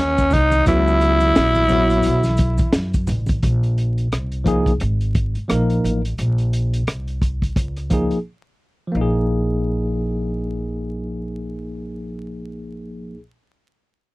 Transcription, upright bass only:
0.00 0.31 D#2 medium
0.34 0.66 C2 loud
0.67 1.32 C#2 loud
1.37 2.02 A#1 medium
2.06 2.57 B1 medium
2.60 muted upright bass stroke soft
2.74 3.07 F#2 medium
3.08 3.41 A1 medium
3.43 4.08 A#1 loud
4.12 4.77 C2 medium
4.81 5.33 G#1 loud
5.36 muted upright bass stroke soft
5.50 5.82 A#1 medium
5.84 6.17 A1 medium
6.19 6.84 A#1 loud
6.88 7.53 C2 medium
7.56 8.08 C#2 medium
8.11 muted upright bass stroke soft
8.95 13.16 A#1 medium

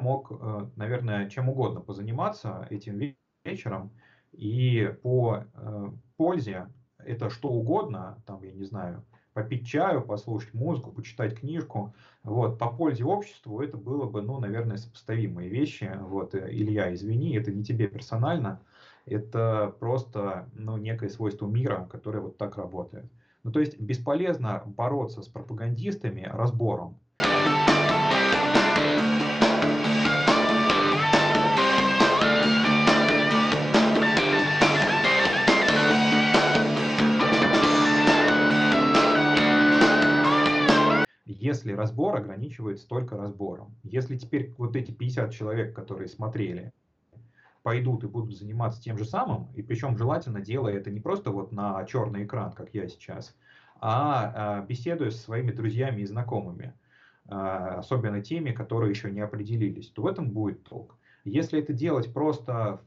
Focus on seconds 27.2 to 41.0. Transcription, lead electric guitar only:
27.25 27.45 D5 loud
27.47 27.67 A4 medium
27.67 27.88 D5 medium
27.91 28.11 A4 medium
28.12 28.32 G4 medium
28.34 28.54 D4 medium
28.55 28.75 D4 medium
30.05 30.26 F5 loud
30.27 30.90 D5 medium
30.93 31.55 A4 loud
31.58 32.23 C5 medium
32.23 32.64 F5 medium
32.65 33.49 D5 medium
34.03 34.16 A5 loud
34.18 34.32 D6 loud
34.32 34.46 A5 loud
34.47 34.61 A5 loud
34.62 34.75 D6 medium
34.75 34.87 A5 loud
34.89 35.03 A5 loud
35.04 35.18 C6 loud
35.19 35.32 A5 loud
35.33 35.47 A5 loud
35.48 35.61 C6 medium
35.62 35.76 A5 loud
35.76 36.60 F#5 loud
37.20 37.42 D5 medium
37.43 37.83 D5 loud
37.85 38.26 A5 loud
38.28 38.49 F#5 medium
38.51 38.73 F#5 loud
38.73 39.17 E5 medium
39.15 39.34 F#5 medium
39.36 40.26 F#5 loud
40.24 40.70 D5 medium
40.70 40.86 C5 medium
40.90 41.05 F#5 loud

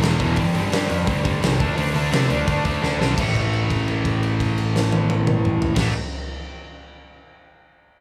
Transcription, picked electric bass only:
0.02 0.16 E1 medium
0.20 0.34 E1 medium
0.37 0.51 G1 medium
0.55 0.68 G1 medium
0.72 0.86 G2 medium
0.90 1.04 F2 medium
1.07 1.34 D2 medium
1.43 1.56 C2 medium
1.60 1.74 D2 medium
1.78 1.91 D2 medium
1.95 2.08 D2 medium
2.12 2.26 C3 medium
2.30 2.43 D2 medium
2.48 2.61 D2 medium
2.65 2.79 D2 medium
2.83 2.96 D2 medium
2.99 3.13 B1 medium
3.18 5.69 A1 medium
5.77 5.91 A1 medium

